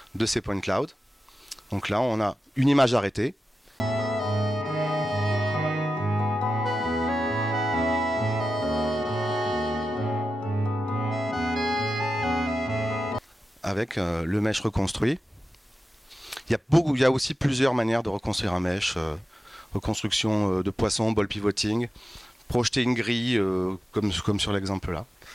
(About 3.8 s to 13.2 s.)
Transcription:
Already playing: A2 B3 C#4 E4 F#4 A4 E5
3.98 B3
4.20 G#2 B3 D#4 D#5
4.64 D#3 G#4 D#5
4.87 B3
5.08 G#2
5.31 F#4
5.52 D#3 B3
5.96 G#2 G#4
6.19 B3
6.39 A2 B3 E4
6.65 B4
6.84 E2 G#4
7.07 C#4 C#5
7.29 A2
7.51 G#4 F#5
7.73 E2 C#4 E5
8.17 A2 A4
8.40 B3 D#5
8.61 D#2 C#4 F#4
9.05 A2 A4 D#5
9.29 C#4
9.50 D#2
9.73 F#4
9.96 A2 C#4
10.42 G#2 A4
10.65 B3
10.87 A2 B3 G#4
11.09 E5
11.32 E2 G#4 F#5
11.55 C#4 G#5
11.77 A2
12.00 G#4 A5
12.22 E2 C#4 F#5
12.47 E5
12.67 A2 A4 E5
12.90 B3
13.11 A2 B3 F#4 D#5

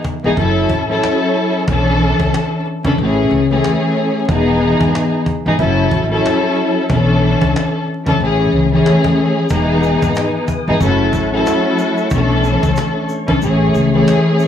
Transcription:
0.05 cajon bass
0.24 G#1 E3 B3 D#4 G#4
0.36 F#1 F#3 C#4 E4 A4, cajon bass
0.57 cajon slap
0.69 cajon bass
0.88 F#3 C#4 E4 A4, cajon slap
1.03 cajon slap
1.35 cajon slap
1.68 B1 E3 C#4 D4 A4, cajon bass
2.01 cajon slap
2.20 C#2, cajon bass
2.34 cajon slap
2.66 cajon slap
2.84 C#2 E3 C#4 D4 A4, cajon bass
2.98 A1 E3 A3 C#4 G#4, cajon slap
3.31 C#2, cajon slap
3.50 E3 A3 C#4 G#4, cajon slap
3.64 cajon slap
3.96 cajon slap
4.28 E1 E3 B3 D#4 G#4, cajon bass
4.61 cajon slap
4.81 G#1, cajon bass
4.95 cajon slap
5.26 cajon bass
5.46 G#1 E3 B3 D#4 G#4
5.58 F#1 F#3 C#4 E4 A4, cajon bass
5.79 cajon slap
5.91 A1, cajon bass
6.10 F#3 C#4 E4 A4, cajon slap
6.26 cajon slap
6.57 cajon slap
6.90 B1 E3 C#4 D4 A4, cajon bass
7.22 cajon slap
7.42 C#2, cajon bass
7.56 cajon slap
7.88 cajon slap
8.05 C#2 E3 C#4 D4 A4, cajon bass
8.20 A1 E3 A3 C#4 G#4, cajon slap
8.40 cajon slap
8.52 C#2, cajon slap
8.71 E3 A3 C#4 G#4
8.86 cajon slap
9.04 cajon bass
9.18 cajon slap
9.49 E1 E3 B3 D#4 G#4 B4 G#5 D#6, cajon bass, shaker
9.83 shaker
10.02 G#1, cajon bass, shaker
10.15 cajon slap, shaker
10.48 cajon bass, shaker
10.67 G#1 E3 B3 D#4 G#4
10.79 F#1 F#3 A3 C#4 E4 A4 F#5 C#6, cajon bass, shaker
11.00 cajon slap
11.13 A1, cajon bass, shaker
11.31 F#3 C#4 E4 A4, cajon slap
11.46 cajon slap, shaker
11.78 cajon slap, shaker
11.97 shaker
12.10 B1 E3 C#4 D4 A4 C#5, cajon bass, shaker
12.44 cajon slap, shaker
12.63 C#2, cajon bass, shaker
12.76 cajon slap, shaker
13.09 cajon slap, shaker
13.27 C#2 E3 C#4 D4 A4, cajon bass
13.42 A1 E3 A3 C#4 G#4 G#5, shaker
13.74 C#2, cajon slap, shaker
13.93 E3 A3 C#4 G#4, cajon slap
14.07 cajon slap, shaker
14.39 cajon slap, shaker

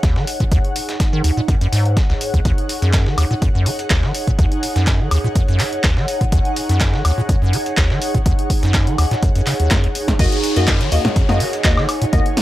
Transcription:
Already playing: D#4 G#4 C#5 F#5
0.03 D#2, kick, snare, closed hi-hat
0.16 D#3, snare
0.27 closed hi-hat, open hi-hat
0.40 A#2, kick, closed hi-hat
0.52 D#2, kick, closed hi-hat
0.65 closed hi-hat
0.76 closed hi-hat, open hi-hat
0.89 snare, closed hi-hat
1.00 kick, snare, closed hi-hat
1.13 D#3
1.24 D#2, closed hi-hat, open hi-hat
1.37 A#2
1.48 F#2, kick, closed hi-hat
1.61 F#2, closed hi-hat
1.72 G#2, snare, closed hi-hat, open hi-hat
1.86 closed hi-hat
1.97 D#2, kick, snare, closed hi-hat
2.10 C#2, snare
2.21 closed hi-hat, open hi-hat
2.34 D#2, kick, closed hi-hat
2.45 D#2, kick, closed hi-hat
2.58 closed hi-hat
2.69 closed hi-hat, open hi-hat
2.82 F#2, snare, closed hi-hat
2.93 kick, snare, clap, closed hi-hat
3.06 D#3, snare
3.18 D#2, closed hi-hat, open hi-hat, high woodblock
3.31 A#2
3.42 F#2, kick, closed hi-hat
3.55 F#2
3.66 D#3, closed hi-hat, open hi-hat
3.79 closed hi-hat
3.90 D#2, kick, snare, clap, closed hi-hat
4.03 D#3, snare
4.14 closed hi-hat, open hi-hat
4.27 A#2, kick, closed hi-hat
4.39 D#2, kick, closed hi-hat
4.52 closed hi-hat
4.63 closed hi-hat, open hi-hat
4.76 F#2, snare, closed hi-hat
4.87 kick, snare, clap, closed hi-hat
5.00 D#3
5.11 D#2, closed hi-hat, open hi-hat, high woodblock
5.24 A#2
5.35 F#2, kick, closed hi-hat
5.48 F#2, closed hi-hat
5.59 D#3, snare, clap, closed hi-hat, open hi-hat
5.73 closed hi-hat
5.84 D#2, kick, snare, clap, closed hi-hat
5.97 D#3, snare
6.08 closed hi-hat, open hi-hat
6.21 A#2, kick, closed hi-hat
6.32 D#2, kick, closed hi-hat
6.45 closed hi-hat
6.56 closed hi-hat, open hi-hat
6.69 F#2, snare, closed hi-hat
6.80 kick, snare, clap, closed hi-hat
6.94 D#3, snare
7.05 D#2, closed hi-hat, open hi-hat, high woodblock
7.18 A#2
7.29 F#2, kick, closed hi-hat
7.42 F#2
7.53 D#3, closed hi-hat, open hi-hat
7.66 closed hi-hat
7.77 D#2, kick, snare, clap, closed hi-hat
7.90 D#3, snare
8.02 closed hi-hat, open hi-hat
8.15 A#2, kick, closed hi-hat
8.26 D#2, kick, closed hi-hat
8.39 closed hi-hat
8.50 kick, closed hi-hat, open hi-hat
8.63 F#2, snare, closed hi-hat
8.74 kick, snare, clap, closed hi-hat
8.87 D#3, closed hi-hat
8.98 D#2, closed hi-hat, open hi-hat, high woodblock
9.11 A#2, snare, closed hi-hat
9.23 F#2, kick, closed hi-hat
9.35 F#2, closed hi-hat
9.46 C#3, snare, clap, closed hi-hat, open hi-hat
9.60 D#2, closed hi-hat
9.71 F#2, kick, snare, clap, closed hi-hat
9.84 D#2, closed hi-hat
9.95 closed hi-hat, open hi-hat
10.08 D#2, kick, snare, closed hi-hat
10.19 D#2 A#3 F#4 D#5, kick, closed hi-hat, crash, downlifter
10.32 closed hi-hat
10.44 closed hi-hat, open hi-hat
10.56 F#2 A#3 F#4 D#5, snare, closed hi-hat
10.67 kick, snare, clap, closed hi-hat
10.81 D#3, snare, closed hi-hat
10.92 D#2 A#3 F#4 D#5, closed hi-hat, open hi-hat
11.05 A#2, snare, closed hi-hat
11.16 F#2, kick, closed hi-hat
11.29 F#2 A#3 F#4 D#5, snare
11.40 D#3, closed hi-hat, open hi-hat
11.53 closed hi-hat
11.64 D#2 A#3 F#4 D#5, kick, snare, clap, closed hi-hat
11.77 D#3, snare, high woodblock
11.89 closed hi-hat, open hi-hat, high woodblock
12.02 A#2, closed hi-hat
12.13 D#2 A#3 F#4 D#5, kick, closed hi-hat
12.26 closed hi-hat
12.37 snare, closed hi-hat, open hi-hat

